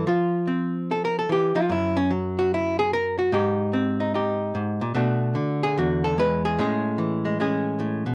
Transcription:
0.07 1.28 F3 medium
0.07 0.48 F4 medium
0.48 1.67 C4 medium
0.91 1.03 A4 medium
1.05 1.16 A#4 medium
1.18 1.30 A4 medium
1.29 1.55 E3 medium
1.29 1.56 G4 medium
1.55 1.69 F3 medium
1.55 1.69 F4 medium
1.69 3.30 F#2 medium
1.69 1.96 E4 medium
1.97 2.10 C#4 medium
2.11 3.30 F#3 medium
2.39 2.52 F#4 medium
2.54 2.78 E4 medium
2.79 2.92 G#4 loud
2.94 3.18 A#4 loud
3.19 3.32 F#4 medium
3.32 4.53 G#2 medium
3.32 3.99 D#4 medium
3.32 4.14 G4 medium
3.73 4.93 C4 medium
4.00 4.13 D#4 medium
4.14 4.93 D#4 medium
4.14 4.93 G4 medium
4.55 4.80 G#2 medium
4.81 4.94 A#2 medium
4.95 5.35 B2 medium
4.95 5.74 A3 medium
4.95 5.75 D4 soft
4.95 5.62 F#4 medium
5.35 6.16 D3 medium
5.63 5.77 G#4 loud
5.78 6.58 E2 medium
5.78 6.03 F#4 medium
6.04 6.17 A4 medium
6.18 6.56 G#3 medium
6.18 6.44 B4 loud
6.45 6.58 G#4 medium
6.58 7.78 A2 medium
6.58 7.24 G#3 medium
6.58 7.39 C#4 medium
6.58 7.40 G#4 medium
6.98 8.14 E3 medium
7.25 7.39 G#3 medium
7.40 8.14 G#3 medium
7.40 8.14 C#4 medium
7.40 8.14 G#4 medium
7.79 8.05 A2 medium
8.06 8.14 B2 medium

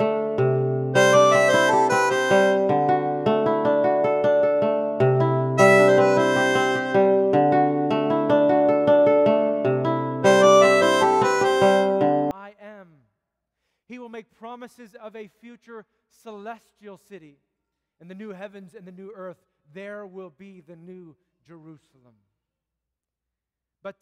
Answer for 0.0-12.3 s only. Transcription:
0.00 0.41 D3 medium
0.00 2.00 A3 medium
0.00 1.14 D4 medium
0.00 0.40 E4 medium
0.00 0.69 F#4 medium
0.00 1.12 A4 medium
0.38 2.72 C3 medium
0.95 2.29 G3 medium
0.95 1.16 C5 loud
1.14 2.82 D4 medium
1.14 1.35 D5 loud
1.33 1.91 C4 medium
1.33 1.51 E5 loud
1.50 1.72 C5 loud
1.54 3.10 E4 medium
1.70 2.11 G4 medium
1.70 1.89 A4 medium
1.89 3.72 C4 medium
1.89 2.11 B4 medium
2.10 2.95 G4 medium
2.10 2.54 C5 medium
2.31 2.74 G3 medium
2.69 5.03 D3 medium
2.89 3.84 F#4 medium
3.26 4.61 A3 medium
3.46 5.03 E4 medium
3.65 4.23 D4 medium
3.84 5.30 F#4 medium
4.04 4.43 A4 medium
4.24 5.79 D4 medium
4.43 5.75 A4 medium
4.62 6.62 A3 medium
5.00 7.34 C3 medium
5.20 6.17 E4 medium
5.58 6.93 G3 medium
5.58 5.91 E5 loud
5.79 7.47 D4 medium
5.90 6.01 C5 medium
5.98 6.55 C4 medium
5.98 6.20 B4 medium
6.17 7.74 E4 medium
6.17 7.14 C5 medium
6.36 6.75 G4 medium
6.55 8.35 C4 medium
6.75 7.58 G4 medium
6.94 7.38 G3 medium
7.33 9.67 D3 medium
7.52 8.49 F#4 medium
7.91 9.26 A3 medium
8.10 9.67 E4 medium
8.30 8.87 D4 medium
8.49 9.95 F#4 medium
8.69 9.06 A4 medium
8.87 10.42 D4 medium
9.06 10.38 A4 medium
9.26 11.26 A3 medium
9.65 11.99 C3 medium
9.85 10.81 E4 medium
10.24 11.60 G3 medium
10.24 10.45 C5 loud
10.43 12.11 D4 medium
10.43 10.65 D5 medium
10.63 11.21 C4 medium
10.63 10.83 E5 medium
10.82 12.31 E4 medium
10.82 11.05 C5 medium
11.02 11.41 G4 medium
11.02 11.25 A4 medium
11.21 12.31 C4 medium
11.21 11.46 B4 medium
11.41 12.31 G4 medium
11.41 11.86 C5 medium
11.61 12.05 G3 medium
12.01 12.31 D3 medium

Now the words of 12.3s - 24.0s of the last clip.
I am. He will make promises of a future celestial city. In the new heavens and the new earth, there will be the new Jerusalem. But